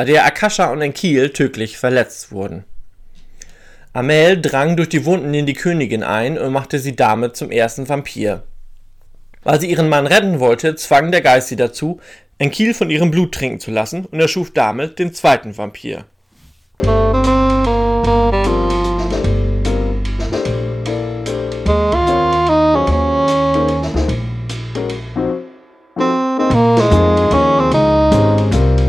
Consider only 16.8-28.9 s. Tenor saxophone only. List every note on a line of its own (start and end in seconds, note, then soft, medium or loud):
16.87 17.10 A3 medium
17.13 17.25 C4 medium
17.27 17.63 C4 medium
17.67 18.03 A#3 medium
18.07 18.30 A#3 medium
18.32 18.48 G3 medium
18.47 19.12 F3 medium
21.68 21.96 G#3 medium
21.95 22.51 F4 medium
22.49 22.77 D#4 medium
22.75 22.89 C#4 medium
22.92 23.93 C#4 medium
26.00 26.36 C4 medium
26.39 26.56 C4 medium
26.55 26.82 A#3 medium
26.80 27.35 G#3 medium
27.33 27.61 C#4 medium
27.60 27.73 C4 medium
27.74 28.50 D#4 medium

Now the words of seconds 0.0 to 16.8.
der Akasha und Enkil tödlich verletzt wurden. Amel drang durch die Wunden in die Königin ein und machte sie damit zum ersten Vampir. Weil sie ihren Mann retten wollte, zwang der Geist sie dazu, Enkil von ihrem Blut trinken zu lassen und erschuf damit den zweiten Vampir.